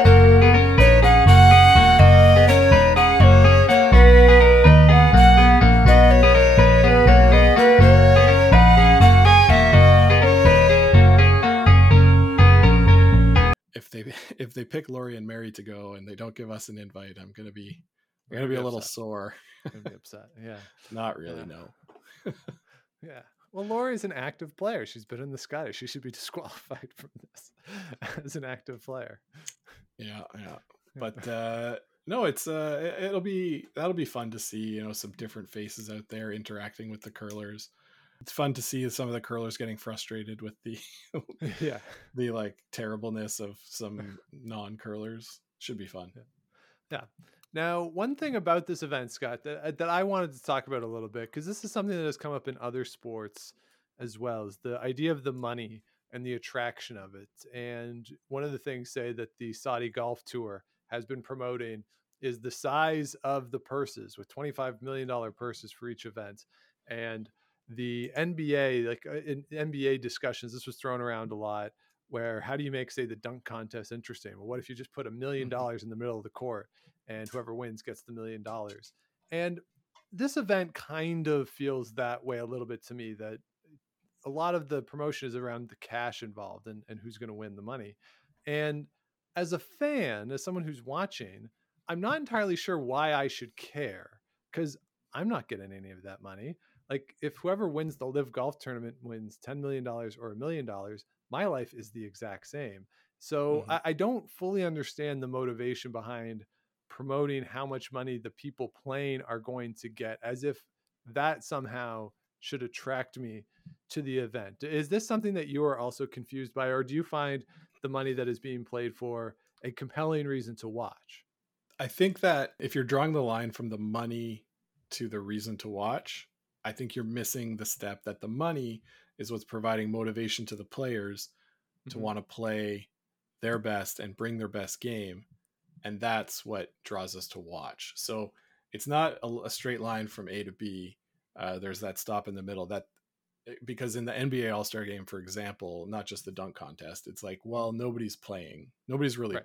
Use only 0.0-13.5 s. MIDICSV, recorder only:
0, 0, Header, 1, 2, 480
1, 0, Start_track
1, 0, Tempo, 483481
1, 59, Time_signature, 4, 2, 24, 8
1, 13438, End_track
2, 0, Start_track
2, 0, Title_t, "Recorder"
2, 0, Program_c, 0, 74
2, 50, Note_on_c, 0, 70, 77
2, 475, Note_off_c, 0, 70, 0
2, 797, Note_on_c, 0, 73, 92
2, 1012, Note_off_c, 0, 73, 0
2, 1028, Note_on_c, 0, 78, 97
2, 1247, Note_off_c, 0, 78, 0
2, 1267, Note_on_c, 0, 78, 104
2, 1978, Note_on_c, 0, 75, 100
2, 1993, Note_off_c, 0, 78, 0
2, 2459, Note_off_c, 0, 75, 0
2, 2466, Note_on_c, 0, 73, 94
2, 2910, Note_off_c, 0, 73, 0
2, 2943, Note_on_c, 0, 78, 97
2, 3181, Note_on_c, 0, 75, 85
2, 3196, Note_off_c, 0, 78, 0
2, 3213, Note_on_c, 0, 73, 93
2, 3223, Note_off_c, 0, 75, 0
2, 3661, Note_off_c, 0, 73, 0
2, 3668, Note_on_c, 0, 73, 75
2, 3888, Note_off_c, 0, 73, 0
2, 3912, Note_on_c, 0, 71, 86
2, 4639, Note_on_c, 0, 75, 90
2, 4654, Note_off_c, 0, 71, 0
2, 4886, Note_on_c, 0, 78, 91
2, 4901, Note_off_c, 0, 75, 0
2, 5114, Note_off_c, 0, 78, 0
2, 5128, Note_on_c, 0, 78, 84
2, 5536, Note_off_c, 0, 78, 0
2, 5837, Note_on_c, 0, 75, 85
2, 6065, Note_on_c, 0, 73, 92
2, 6080, Note_off_c, 0, 75, 0
2, 6792, Note_off_c, 0, 73, 0
2, 6792, Note_on_c, 0, 73, 75
2, 6832, Note_on_c, 0, 71, 82
2, 6842, Note_off_c, 0, 73, 0
2, 7031, Note_on_c, 0, 73, 77
2, 7046, Note_off_c, 0, 71, 0
2, 7280, Note_on_c, 0, 75, 87
2, 7295, Note_off_c, 0, 73, 0
2, 7511, Note_off_c, 0, 75, 0
2, 7527, Note_on_c, 0, 71, 82
2, 7739, Note_off_c, 0, 71, 0
2, 7764, Note_on_c, 0, 73, 96
2, 8474, Note_on_c, 0, 78, 103
2, 8489, Note_off_c, 0, 73, 0
2, 8943, Note_off_c, 0, 78, 0
2, 8949, Note_on_c, 0, 78, 95
2, 9185, Note_on_c, 0, 80, 106
2, 9199, Note_off_c, 0, 78, 0
2, 9431, Note_on_c, 0, 76, 93
2, 9446, Note_off_c, 0, 80, 0
2, 9665, Note_on_c, 0, 75, 102
2, 9680, Note_off_c, 0, 76, 0
2, 10163, Note_on_c, 0, 73, 91
2, 10178, Note_off_c, 0, 75, 0
2, 11112, Note_off_c, 0, 73, 0
2, 13438, End_track
0, 0, End_of_file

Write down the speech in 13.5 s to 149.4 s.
if they if they pick Lori and Mary to go and they don't give us an invite, I'm gonna be I'm gonna be a little sore. I'm gonna be upset. Yeah, Not really, Yeah. no. yeah. Well, Lori's an active player. She's been in the Scotties. She should be disqualified from this as an active player. Yeah, yeah. But uh no, it's uh it- it'll be that'll be fun to see, you know, some different faces out there interacting with the curlers. It's fun to see some of the curlers getting frustrated with the yeah, the like terribleness of some non curlers. Should be fun. Now, one thing about this event, Scott, that, uh, that I wanted to talk about a little bit, because this is something that has come up in other sports as well, is the idea of the money and the attraction of it. And one of the things, say, that the Saudi Golf Tour has been promoting is the size of the purses with $25 million purses for each event. And the NBA, like uh, in NBA discussions, this was thrown around a lot. Where how do you make say the dunk contest interesting? Well, what if you just put a million Mhm. dollars in the middle of the court and whoever wins gets the million dollars? And this event kind of feels that way a little bit to me. That a lot of the promotion is around the cash involved and, and who's going to win the money. And as a fan, as someone who's watching, I'm not entirely sure why I should care because I'm not getting any of that money. Like if whoever wins the live golf tournament wins $10 million or a million dollars, my life is the exact same. So Mhm. I, I don't fully understand the motivation behind promoting how much money the people playing are going to get as if that somehow should attract me to the event. Is this something that you are also confused by, or do you find the money that is being played for a compelling reason to watch? I think that if you're drawing the line from the money to the reason to watch, I think you're missing the step that the money is what's providing motivation to the players to Mhm. want to play their best and bring their best game. And that's what draws us to watch. So it's not a, a straight line from A to B. Uh, there's that stop in the middle that eh, because in the NBA All Star game, for example, not just the dunk contest, it's like, well, nobody's playing, nobody's really Right.